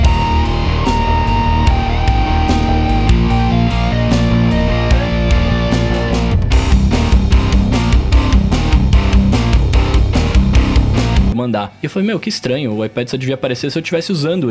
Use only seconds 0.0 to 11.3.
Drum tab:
CC |x---x---x---x---|x---x---x---x---|x---x---x---x---|x---x---x-------|
SD |--------o-------|--------o-------|--------o-------|--------o-o-o---|
T2 |----------------|----------------|----------------|--------------o-|
FT |----------------|----------------|----------------|---------------o|
BD |o---------------|o---o---------o-|----------------|o---o-----------|

CC |x-x-x-x-x-x-x-x-|x-x-x-x-x-x-x-x-|x-x-x-x-x-x-x-x-|
SD |----oo------o---|----oo------o---|----oo------o---|
T2 |----------------|----------------|----------------|
FT |----------------|----------------|----------------|
BD |o-o---o-o-o---o-|o-o---o-o-o---o-|o-o---o-o-o---o-|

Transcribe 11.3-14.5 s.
mandar. E eu falei, meu, que estranho, o iPad só devia aparecer se eu estivesse usando